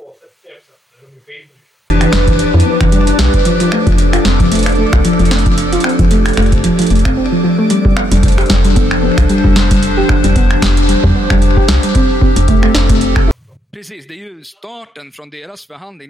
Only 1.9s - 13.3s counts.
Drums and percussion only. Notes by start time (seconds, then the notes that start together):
2.01 finger snap, closed hi-hat
2.13 finger snap, snare
2.27 kick, closed hi-hat
2.39 closed hi-hat
2.60 closed hi-hat
2.81 finger snap, kick, closed hi-hat
2.92 closed hi-hat
3.07 closed hi-hat
3.19 snare
3.34 kick, closed hi-hat
3.45 closed hi-hat
3.60 closed hi-hat
3.72 finger snap
3.87 kick, closed hi-hat
3.98 closed hi-hat
4.13 finger snap, closed hi-hat
4.25 snare
4.40 kick, closed hi-hat
4.52 closed hi-hat
4.55 closed hi-hat
4.59 closed hi-hat
4.63 finger snap, closed hi-hat
4.66 closed hi-hat
4.69 closed hi-hat
4.72 closed hi-hat
4.75 closed hi-hat
4.93 finger snap, kick, closed hi-hat
5.05 closed hi-hat
5.19 closed hi-hat
5.25 closed hi-hat
5.31 snare
5.39 closed hi-hat
5.46 kick, closed hi-hat
5.58 closed hi-hat
5.73 closed hi-hat
5.80 finger snap, closed hi-hat
5.89 closed hi-hat
5.99 kick, closed hi-hat
6.11 closed hi-hat
6.26 finger snap, closed hi-hat
6.28 closed hi-hat
6.33 finger snap, closed hi-hat
6.37 closed hi-hat
6.42 closed hi-hat
6.46 closed hi-hat
6.52 kick, closed hi-hat
6.64 closed hi-hat
6.79 closed hi-hat
6.82 closed hi-hat
6.87 closed hi-hat
6.90 closed hi-hat
6.95 closed hi-hat
6.99 closed hi-hat
7.05 finger snap, kick, closed hi-hat
7.70 closed hi-hat
7.85 kick
7.97 finger snap
8.11 closed hi-hat
8.23 kick, closed hi-hat
8.28 closed hi-hat
8.32 closed hi-hat
8.38 finger snap, closed hi-hat
8.41 closed hi-hat
8.46 kick, snare, closed hi-hat
8.64 closed hi-hat
8.76 kick, closed hi-hat
8.91 finger snap
9.18 finger snap, kick, closed hi-hat
9.29 closed hi-hat
9.44 kick
9.56 snare
9.71 kick, closed hi-hat
9.83 closed hi-hat
10.09 finger snap, kick
10.24 closed hi-hat
10.36 kick, closed hi-hat
10.51 finger snap
10.62 finger snap, kick, snare
10.77 closed hi-hat
10.89 closed hi-hat
11.04 kick
11.30 finger snap, kick
11.42 closed hi-hat
11.57 kick
11.68 snare
11.83 closed hi-hat
11.95 kick, closed hi-hat
12.21 kick
12.36 closed hi-hat
12.48 kick, closed hi-hat
12.63 finger snap
12.75 snare
12.89 kick, closed hi-hat
13.01 closed hi-hat
13.16 finger snap, kick